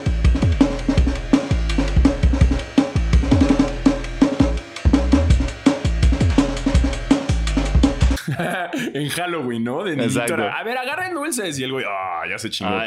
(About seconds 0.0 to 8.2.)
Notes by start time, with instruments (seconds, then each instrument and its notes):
0.06 808-style bass A1, ride
0.24 kick, ride
0.34 snare
0.42 808-style bass E2, ride
0.52 808-style bass E1, ride
0.61 snare, ride
0.70 snare
0.79 ride
0.88 snare
0.97 kick, ride
1.07 snare
1.15 ride
1.33 snare, ride
1.43 snare
1.51 808-style bass A1, ride
1.69 808-style bass G1, ride
1.78 snare
1.88 ride
1.97 808-style bass E1, kick
2.05 snare, ride
2.23 kick, ride
2.33 snare
2.41 808-style bass E1, kick, ride
2.51 snare
2.59 ride
2.78 snare, ride
2.96 808-style bass A1, ride
3.13 kick, ride
3.23 snare
3.31 808-style bass E2, snare, ride
3.40 808-style bass E1, snare, ride
3.49 snare, ride
3.59 snare, ride
3.68 ride
3.86 snare, ride
4.04 ride
4.21 snare, ride
4.32 snare
4.39 808-style bass A1, snare, ride
4.57 ride
4.76 ride
4.85 808-style bass B1, kick
4.93 snare, ride
5.12 808-style bass E2, snare, ride
5.30 808-style bass E1, kick, ride, tambourine
5.40 snare
5.48 ride, tambourine
5.66 snare, ride, tambourine
5.85 808-style bass A1, ride, tambourine
6.03 kick, ride, tambourine
6.12 snare
6.20 808-style bass E2, ride, tambourine
6.30 808-style bass E1, snare, ride
6.38 snare, ride, tambourine
6.48 snare
6.57 ride, tambourine
6.66 snare
6.74 kick, ride, tambourine
6.84 snare
6.93 ride, tambourine
7.11 snare, ride, tambourine
7.21 snare
7.29 808-style bass A1, open hi-hat, ride
7.47 808-style bass G1, ride, tambourine
7.57 snare
7.65 ride, tambourine
7.75 808-style bass E1, kick
7.83 snare, ride, tambourine
8.01 kick, snare, ride, tambourine
8.10 snare, closed hi-hat